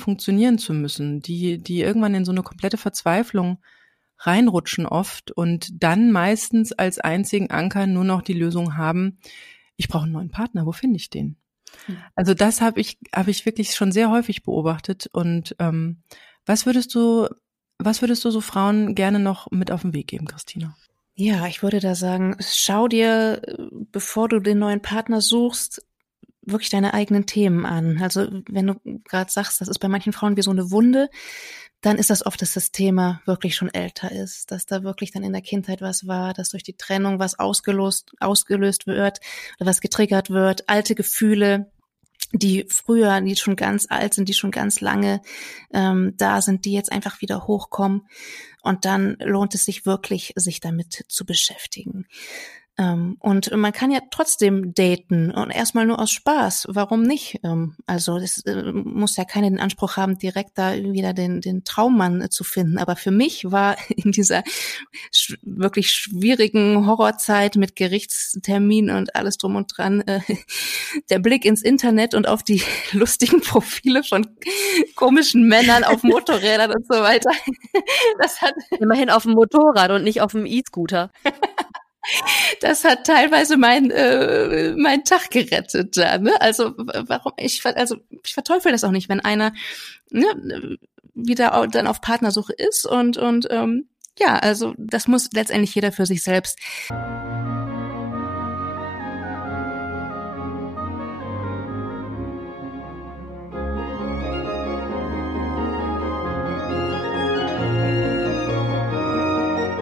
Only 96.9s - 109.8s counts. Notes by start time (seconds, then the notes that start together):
Already playing: A#1 A#2 A#3 C#4 F5
97.01 A#3 C#4 F4
97.23 A#1 A#2 A#3 C#4 F4
97.45 A#3 C#4 F4 D#5
97.66 A#1 A#2 A#3 C#4 F4 C#5
97.89 A#3 C#4 F4 C#5
98.12 F#1 F#2 A#3 D#4 F#4 D#5
98.34 A#3 D#4 F#4
98.55 F#1 F#2 A#3 D#4 F#4
98.78 A#3 D#4 F#4 A#5
98.99 F#1 F#2 C4 D#4 G#4 G#5
99.22 C4 D#4 G#4 F#5
99.35 D#5
99.43 F1 F2 G#3 C#4 G#4 F5
99.66 G#3 C#4 G#4
99.88 F1 F2 G#3 C#4 G#4
100.10 G#3 C#4 G#4 D#5
100.32 F1 F2 G#3 C#4 G#4 C#5
100.54 G#3 C#4 G#4
100.76 F#1 F#2 A#3 D#4 F#4 D#5
100.99 C#5
101.20 G1 G2 A#3 C#4 D#4 C5
101.43 G3 A#4
101.67 G#1 G#2 F#3 C4 D#4 G#4
101.90 A#4
102.03 C5
102.12 C#2 C#3 F3 C#4 F4 C#5
102.60 C3
102.72 C#3
102.83 D#3
103.05 F3
103.18 F#3
103.30 F3
103.52 C#2 F3 G#3 C#4 F4 G#4
103.75 G#3 A#3 F4 G#4 A#4 A#5
103.86 C4 C5 C6
103.97 C#2 F3 G#3 C#4 F4 G#4 C#5 C#6
104.20 G#3 D#4 F4 G#4 D#5 D#6
104.31 F4 F5 F6
104.41 C#2 G#3 D#4 F4 G#4 D#5 D#6
104.65 G#3 C#4 F4 G#4 C#5 C#6
104.77 A#3 A#4 A#5
104.88 D#2 F#3 G#3 C4 D#4 F#4 G#4 C5 C6
105.11 G#3 D#4 F#4 G#4
105.33 D#2 G#3 D#4 F#4 G#4
105.56 G#3 A#3 D#4 F#4 G#4 A#4 A#5
105.77 D#2 F#3 G#3 D#4 F#4 G#4 G#5
106.00 G#3 C4 D#4 F#4 G#4 C5 C6
106.22 F1 F2 F3 C#4 F4 G#4
106.45 F3 C#4 F4 G#4 C#5 C#6
106.56 D#4 D#5 D#6
106.68 F1 F2 F3 C#4 F4 G#4 F5 F6
106.91 F3 C#4 F4 G#4 G#5 G#6
107.02 A#4 A#5 A#6
107.13 F1 F2 F3 C#4 F4 G#4 G#5 G#6
107.35 F3 C#4 F4 F#4 G#4 F#5 F#6
107.46 D#4 D#5 D#6
107.57 A#1 A#2 F3 C#4 F4 A#4 F5 F6
107.80 F3 C#4 F4 A#4
108.02 A#1 A#2 F3 C#4 F4 A#4
108.24 F3 C#4 D#4 F4 A#4 D#5 D#6
108.47 A#1 A#2 F3 C#4 F4 A#4 C#5 C#6
108.68 F3 C#4 F4 A#4 C#5 C#6
108.90 F#1 F#2 F#3 A#3 D#4 F#4 A#4 D#5 D#6
109.13 A#3 D#4 F#4 A#4
109.35 F#1 F#2 A#3 D#4 F#4 A#4
109.56 A#3 D#4 F#4 A#4 A#5 A#6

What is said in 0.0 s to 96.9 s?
funktionieren zu müssen, die, die irgendwann in so eine komplette Verzweiflung reinrutschen oft und dann meistens als einzigen Anker nur noch die Lösung haben, ich brauche einen neuen Partner, wo finde ich den? Hm. Also das habe ich, habe ich wirklich schon sehr häufig beobachtet. Und ähm, was würdest du, was würdest du so Frauen gerne noch mit auf den Weg geben, Christina? Ja, ich würde da sagen, schau dir, bevor du den neuen Partner suchst, wirklich deine eigenen Themen an. Also wenn du gerade sagst, das ist bei manchen Frauen wie so eine Wunde, dann ist das oft, dass das Thema wirklich schon älter ist, dass da wirklich dann in der Kindheit was war, dass durch die Trennung was ausgelöst, ausgelöst wird oder was getriggert wird, alte Gefühle, die früher, die schon ganz alt sind, die schon ganz lange ähm, da sind, die jetzt einfach wieder hochkommen. Und dann lohnt es sich wirklich, sich damit zu beschäftigen. Ähm, und man kann ja trotzdem daten und erstmal nur aus Spaß. Warum nicht? Ähm, also es äh, muss ja keiner den Anspruch haben, direkt da wieder den, den Traummann äh, zu finden. Aber für mich war in dieser wirklich schwierigen Horrorzeit mit Gerichtstermin und alles drum und dran äh, der Blick ins Internet und auf die lustigen Profile von komischen Männern auf Motorrädern und so weiter. Das hat immerhin auf dem Motorrad und nicht auf dem E-Scooter. Das hat teilweise mein äh, mein Tag gerettet da, ne? Also warum ich also ich verteufel das auch nicht, wenn einer ne, wieder dann auf Partnersuche ist und und ähm, ja, also das muss letztendlich jeder für sich selbst